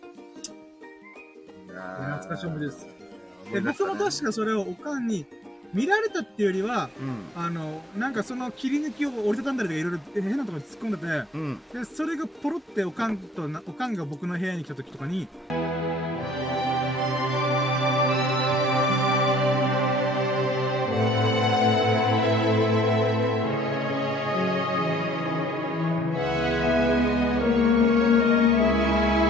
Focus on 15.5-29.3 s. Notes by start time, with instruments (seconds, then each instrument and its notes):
Already playing: cello section E2, harp E3 G#3 E4 G#4 B4, viola section B3 E4, violin section G#4 B4
15.81 harp E4
16.19 harp C3, cello section C3, viola section C4 D4, violin section G4 D5 G5
16.59 harp C4
16.98 harp D4, violin section C6
17.36 harp D5, violin section D6
17.74 harp D4
18.11 harp C4, violin section E6
18.49 harp C3, violin section D6
18.88 harp G3
19.26 harp D4, violin section D5
19.65 harp G4, violin section C5
20.07 harp D4
20.49 harp C4
20.91 harp A2, cello section A2, viola section C4 E4, violin section A4 B4 F#5
21.33 harp C4
21.75 harp E4
22.16 harp B4, violin section E5
22.58 harp E4
23.01 harp C4
23.44 harp C#3, cello section C#3, viola section C#4 D#5, violin section G#4 C#5
23.89 harp C#4
24.33 cello section F#3, clarinet F#4, harp D#5
24.76 cello section C#3 E3, clarinet E4, harp G#4
25.23 cello section D#3
25.70 cello section E3, harp C#4
25.96 harp C#3
26.01 harp C#4
26.05 harp E4
26.10 harp G#4
26.15 double bass section C#2, viola section G#3, cello section B3, clarinet B4, violin section E5 F#5 G#5
26.58 violin section E5
26.98 violin section D#5
27.38 viola section A#3, cello section A#3, clarinet A#4, violin section C#5 C#6
27.78 viola section C#4, violin section C#5
28.19 viola section C#4, violin section D#5
28.58 cello section G#3, viola section E4, clarinet G#4, violin section E5 G#5